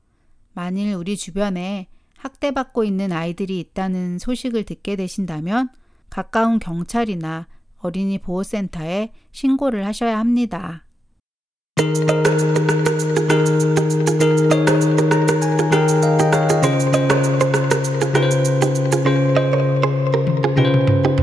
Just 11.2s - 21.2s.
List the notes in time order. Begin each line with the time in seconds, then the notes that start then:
11.77 D#3 D#4 G#4 A#4, shaker
11.95 shaker
12.07 D#3 D#4 G#4 A#4 C5 D#5, shaker
12.25 G#4 C5, cross-stick, shaker
12.39 shaker
12.56 G4 A#4, shaker
12.69 cross-stick, shaker
12.86 G4 A#4, cross-stick, shaker
12.99 shaker
13.16 F4 G#4, shaker
13.29 D#3 D#4 G4 G#4 A#4, cross-stick, shaker
13.46 shaker
13.60 shaker
13.77 D#4 G4, shaker
13.90 shaker
14.07 F4 G#4, shaker
14.19 D#3 D#4 G#4 A#4, shaker
14.37 shaker
14.50 D#3 D#4 G#4 C5 C#5 D#5, shaker
14.67 G#4 C5, cross-stick, shaker
14.81 shaker
14.98 G4 A#4, shaker
15.11 A#5, cross-stick, shaker
15.28 G4 A#4, cross-stick, shaker
15.42 G#5, shaker
15.59 F4 G#4, shaker
15.71 D#3 D#4 G4 G#4 A#4 G5, cross-stick, shaker
15.88 shaker
16.02 D#5 F5, shaker
16.19 D#4 G4 D#5 G5, shaker
16.33 C#5 F5, cross-stick, shaker
16.49 F4 G#4 D#5, shaker
16.62 C#3 C#4 F4 G#4 C5, shaker
16.80 shaker
16.92 C#3 C#4 F4 C5 D#5, shaker
17.10 A#4 C#5, cross-stick, shaker
17.24 shaker
17.41 G#4 C5, shaker
17.54 cross-stick, shaker
17.71 G4 A#4, cross-stick, shaker
17.84 shaker
18.01 F4 G#4, shaker
18.13 C#3 C#4 D#4 F4 G4 B4, cross-stick, shaker
18.22 C5
18.31 shaker
18.45 shaker
18.62 D#4 G4, shaker
18.75 shaker
18.92 F4 G#4, shaker
19.04 C#3 C#4 F4 G#4 C5
19.35 C#3 C#4 F4 C5 D#5
19.53 A#4 C#5
19.83 G#4 C5
20.14 G4 A#4
20.27 high tom
20.44 F4 G#4
20.56 C#3 C#4 D#4 F4 G4 B4, mid tom
20.65 C5
20.74 mid tom
20.87 mid tom
21.05 D#4 G4
21.18 floor tom